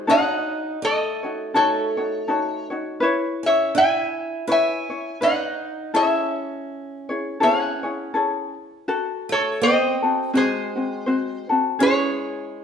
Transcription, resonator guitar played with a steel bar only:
0.10 D#5 F#5
0.85 A4 D#5
1.56 A4 C#5
3.46 C#5 E5
3.78 E5 G#5
4.52 E5 G#5
5.23 D#5 F#5
5.96 C#5 E5
7.43 C#5 F#5
9.32 A4 C#5
9.63 C5 D#5
10.37 G#4 C5
11.83 G#4 C#5

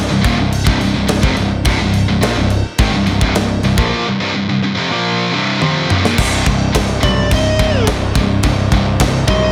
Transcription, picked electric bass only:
0.10 C1
0.25 D#1
0.37 C1
0.66 C1
0.82 C1
0.95 C1
1.09 C1
1.23 F1
1.37 C1
1.66 C1
1.79 C1
2.08 C1
2.21 A#1
2.35 C1
2.79 G#1
2.94 C1
3.07 C1
3.22 C1
3.36 C1
3.63 C1
3.78 A#1
6.19 C1
6.47 C1
6.75 C1
7.03 B1
7.32 C1
7.60 C1
7.87 C1
8.15 C1
8.44 C1
8.72 C1
9.00 C1
9.28 B1

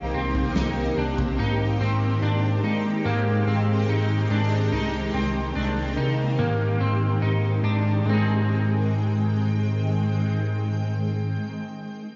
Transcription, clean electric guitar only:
Already playing: A#3
0.14 C4
0.56 D#4
0.98 D4
1.39 D#4
1.81 C4
2.22 D4
2.64 D#4
3.05 A#3
3.47 C4
3.89 D#4
4.31 D4
4.72 D#4
5.14 C4
5.56 D4
5.97 D#4
6.39 A#3
6.80 C4
7.22 D#4
7.64 D4
8.06 G#3 C4
8.13 D#4 G#4

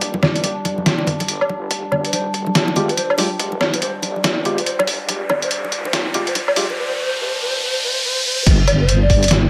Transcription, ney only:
2.04 C5
2.89 C5
3.74 C5
4.58 C5
5.43 C5
5.85 C5
6.27 C5
6.69 C5
6.78 C5
6.99 C5
7.20 C5
7.41 C5
7.62 C5
7.83 C5
8.04 C5
8.25 C5
8.80 C5
9.01 D5

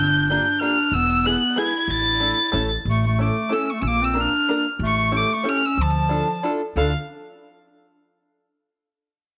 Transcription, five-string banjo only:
0.30 A#3 D4 F4 G4
0.61 A#3 D4 F4 G4
1.24 G#3 B3 E4 G#4
1.56 G#3 B3 E4 G#4
2.20 A3 D4 E4 A4
2.52 A3 C#4 E4 A4
3.19 A3 C#4 E4 A4
3.49 A3 C#4 E4 A4
4.14 A#3 D4 F4 A#4
4.49 A#3 D4 F4 A#4
5.12 C#4 E4 G4 A4
5.44 C#4 E4 G4 A4
6.09 D4 E4 F4 A4
6.43 D4 E4 F4 A4
6.77 D4 E4 F4 A4

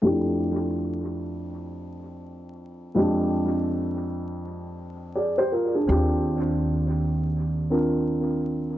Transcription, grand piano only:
0.02 F2 A3 D4 E4 G4
2.95 F2 G#3 C4 D4 G4
5.15 G#4 D5
5.38 G4 C5
5.52 F4 A#4
5.74 D4 G#4
5.87 C4 D4 F4 G4
7.70 C4 D4 F4 A#4

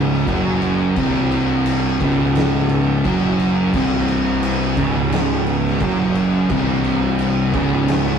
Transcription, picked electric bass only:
Already playing: C#1
0.27 F#1
0.96 C1
2.01 C#1
3.05 F#1
3.74 C1
4.77 C#1
5.81 F#1
6.50 C1
7.53 C#1

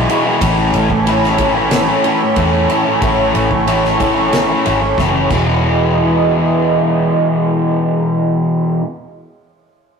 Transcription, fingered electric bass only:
0.42 A1
0.75 A1
2.37 E2
3.02 A1
3.36 A1
4.67 G#1
4.98 F#1
5.31 E1

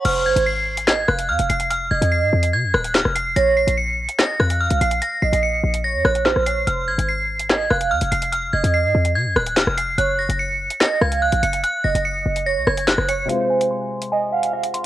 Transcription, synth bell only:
0.05 F6
0.26 G#6
0.46 C7
0.88 G#6
1.08 F#6
1.29 F6
1.50 C7
1.71 F6
1.91 G#6
2.12 C7
2.53 G#6
2.74 F#6
2.95 F6
3.15 C7
3.36 A#6
3.57 C7
3.77 C#7
4.19 A#6
4.39 F#6
4.60 F6
4.81 C7
5.02 A#6
5.22 C7
5.43 C#7
5.84 A#6
6.05 F#6
6.26 F6
6.46 C7
6.67 F6
6.88 G#6
7.09 C7
7.50 G#6
7.70 F#6
7.91 F6
8.12 C7
8.32 F6
8.53 G#6
8.74 C7
9.15 G#6
9.36 F#6
9.56 F6
9.77 C7
9.98 F#6
10.19 A#6
10.39 C#7
10.81 A#6
11.02 G#6
11.22 F#6
11.43 C#7
11.64 F#6
11.84 A#6
12.05 C#7
12.46 A#6
12.67 G#6
12.88 F#6
13.09 C#7
13.29 F5
13.50 G#5
13.71 C6
14.12 G#5
14.32 F#5
14.53 F5
14.74 C6

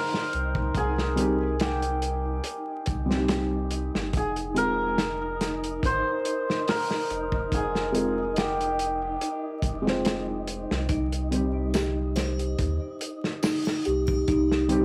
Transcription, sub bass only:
0.34 C2
0.75 C2
2.88 C2
3.94 G1
4.14 F1
5.83 G#1
7.10 F1
7.52 F1
9.63 F1
10.71 C2
10.90 C2
12.59 D#2
13.87 C2
14.28 C2

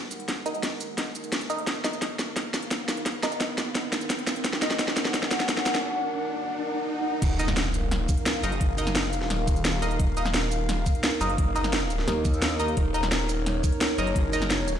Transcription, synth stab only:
0.46 D#4 A#4 D#5
1.50 D#4 A#4 D#5
1.84 D#4 A#4 D#5
3.23 D#4 A#4 D#5
4.62 D#4 A#4 D#5
7.39 D#4 A#4 D#5
8.43 D#4 A#4 D#5
8.78 D#4 A#4 D#5
9.82 D#4 A#4 D#5
10.17 D#4 A#4 D#5
11.21 D#4 A#4 D#5
11.56 D#4 A#4 D#5
12.60 D#4 A#4 D#5
12.94 D#4 A#4 D#5
13.98 D#4 A#4 D#5
14.33 D#4 A#4 D#5

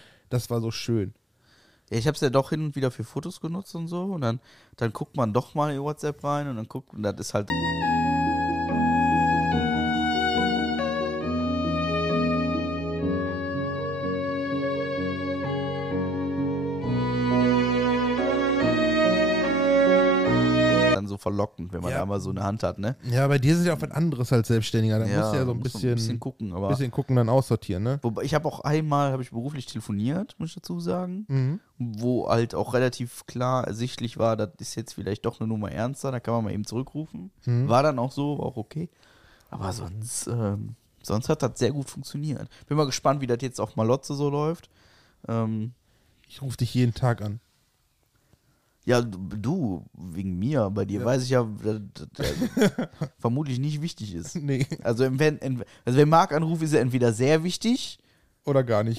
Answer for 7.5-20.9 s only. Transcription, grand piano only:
Already playing: E2 E3 C#4 E4
7.61 E4
7.83 E2
8.04 C#4
8.27 E3
8.48 E4
8.69 E2
8.92 C#4
9.12 E3
9.32 E4
9.52 D#2
9.73 D#4
9.95 D#3
10.15 F#4
10.35 D#2
10.57 D#4
10.78 D#3
11.00 F#4
11.23 E2
11.44 C#4
11.65 E3
11.87 G#4
12.10 E2
12.33 C#4
12.54 E3
12.78 G#4
13.02 F#2
13.29 C#4
13.54 C#3
13.78 A#4
14.02 F#2
14.27 C#4
14.52 C#3
14.75 A#4
14.97 F#2
15.20 C#4
15.44 C#3
15.67 A#4
15.91 F#2
16.13 C#4
16.37 C#3
16.62 A#4
16.83 B1
17.31 B3 F#4 D#5
18.18 B3 F#4 D#5
18.62 A#1
19.04 F#3 F#4 C#5
19.86 F#3 F#4 C#5
20.27 B1
20.69 F#3 D#4 B4

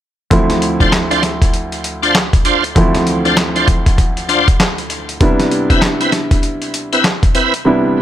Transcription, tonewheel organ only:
0.80 D4 F4 C5
1.11 D4 F4 C5
2.02 D4 F4 C5
2.45 D4 F4 C5
3.25 D4 F4 C5
3.56 D4 F4 C5
4.29 D4 F4 C5
5.70 C4 E4 B4
6.01 C4 E4 B4
6.93 C4 E4 B4
7.35 C4 E4 B4

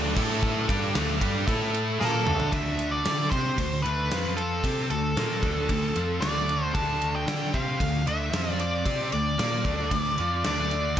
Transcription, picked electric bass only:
Already playing: D2
0.17 A2
0.69 G2
0.95 D2
1.21 G2
1.48 A2
2.01 A#2
2.27 D2
2.52 D2
3.07 D3
3.32 C3
3.58 D2
3.86 D2
4.12 F2
4.64 C3
4.90 D2
5.16 A#2
5.43 D2
5.69 D2
5.96 F2
6.21 D2
6.75 D2
7.27 D3
7.54 C3
7.80 D2
8.07 D2
8.33 F2
8.85 C3
9.13 D2
9.39 A#2
9.65 D2
9.91 D2
10.19 F2
10.45 D2

